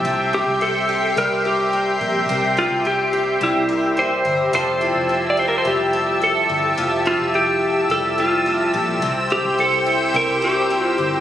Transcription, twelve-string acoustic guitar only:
X:1
M:4/4
L:1/8
Q:1/4=107
K:F
V:1 name="Twelve-string acoustic guitar"
C, G C G G, B C B | [C,B] G C G G, B C B | [F,A] E C E G, A C A | [F,A] E C2 G, A C A |
C, E C E G, B C B |]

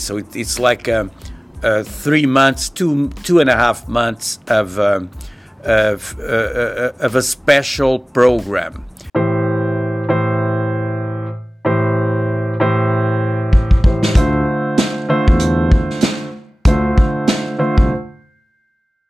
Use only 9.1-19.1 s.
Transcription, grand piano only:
X:1
M:4/4
L:1/8
Q:"Swing 16ths" 1/4=96
K:Am
V:1 name="Grand piano"
[A,,E,Gc]3 [A,,E,Gc]4 z | [A,,E,Gc]3 [A,,E,Gc]4 [A,,E,Gc] | [D,A,Fc]3 [D,A,Fc]4 z | [D,A,Fc]3 [D,A,Fc] z4 |]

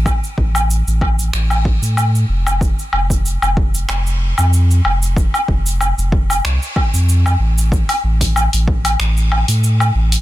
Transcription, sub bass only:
X:1
M:4/4
L:1/16
Q:"Swing 16ths" 1/4=94
K:Flyd
V:1 name="Sub bass" clef=bass
A,,, z A,,,3 A,,,3 A,,,3 A,,3 F,,,2- | F,,, z F,,,3 F,,,3 F,,,3 F,,3 F,,,2- | F,,, z F,,,3 F,,,3 C,, z2 F,,3 A,,,2- | A,,, z A,,,3 A,,,3 A,,,3 A,,3 A,,,2 |]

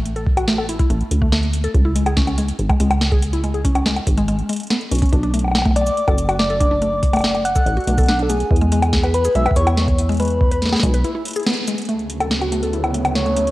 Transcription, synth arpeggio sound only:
X:1
M:4/4
L:1/16
Q:1/4=142
K:Dlyd
V:1 name="Synth arpeggio sound"
z A z F A, A E E A, z2 A, A, z2 A | z E G, G C C G, z2 G, G, z2 G z E | G, G C C G, z2 G, G, z G, z B, z C C | D D A, z2 A, A, z2 A z F A, A D D |
A, z2 A, A, z2 A z F A, A D D A, z | z G, G, z2 B z G G, B E E G, z2 G, | G, z2 B z G G, B E E z G B, z G, z | A, z2 A z F A, A E E A, z2 A, A, z |]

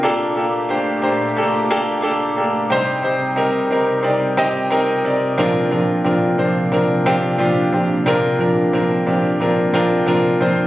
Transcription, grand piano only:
X:1
M:4/4
L:1/8
Q:1/4=90
K:Gm
V:1 name="Grand piano"
[B,DGA] [B,DGA] [B,DGc] [B,DGc] [B,DGA] [B,DGA] [B,DGA] [B,DGA] | [CEGc] [CEGc] [CEGB] [CEGB] [CEGd] [CEGe] [CEGB] [CEGd] | [CDFB] [CDFB] [CDFB] [CDFc] [CDFB] [CDFG] [CDFG] [CDFG] | [CDFB] [CDFB] [CDFB] [CDFG] [CDFB] [CDFB] [CDFB] [CDFc] |]
V:2 name="Grand piano" clef=bass
B,,3 z4 z | [C,G,]3 z4 z | [B,,F,]3 z4 z | [B,,F,]3 z4 z |]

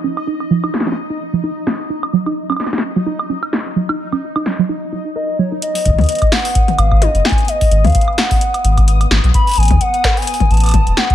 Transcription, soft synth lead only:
X:1
M:4/4
L:1/16
Q:"Swing 16ths" 1/4=129
K:G#dor
V:1 name="Soft synth lead"
z16 | z16 | z12 d2 c2 | d4 d2 f4 e2 d2 g2 |
d3 e3 f8 z2 | b2 g2 f3 g3 =a4 f2 |]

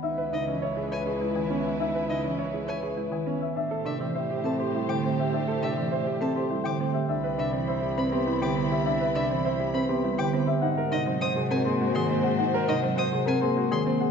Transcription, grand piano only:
X:1
M:3/4
L:1/16
Q:1/4=102
K:C#dor
V:1 name="Grand piano"
D B D C c G c G E z C z | D B D C c G c G E z C z | =D =A D =C =c =G c G E z C G | =D =A D =C =c =G c G E z C G |
=D B D =C =c =G c G E G C G | =D B D =C =c =G c G E G C G | D A D ^B, ^B G B G F G B, G | D A D ^B, ^B G B G F G B, G |]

